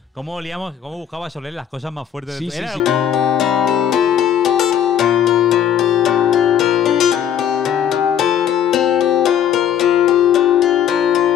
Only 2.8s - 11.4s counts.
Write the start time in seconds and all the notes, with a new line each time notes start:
2.86 C3 D#4
3.13 G4
3.40 G3 D#4
3.67 A4
3.92 F3 A4
4.18 A4
4.45 G4, muted steel-string acoustic guitar stroke
4.59 A4
4.72 G4
4.99 A#2 F4
5.27 A#4
5.51 F3
5.79 G4
6.05 A#2 D4
6.33 F4
6.59 F3 A#4
6.85 D4
7.00 F4
7.12 C3 D#4
7.39 G4
7.65 D3
7.91 D#3
8.19 F3 A4
8.47 A4
8.73 C4 A4
9.01 G4
9.25 A#2 F4
9.53 A#4
9.79 F3 F4
10.08 G4
10.34 A#2 D4
10.62 F4
10.88 F3 A#4
11.15 F4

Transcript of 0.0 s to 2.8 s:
¿cómo olíamos, cómo buscabas oler las cosas más fuertes Sí, de tu sí, Era sí,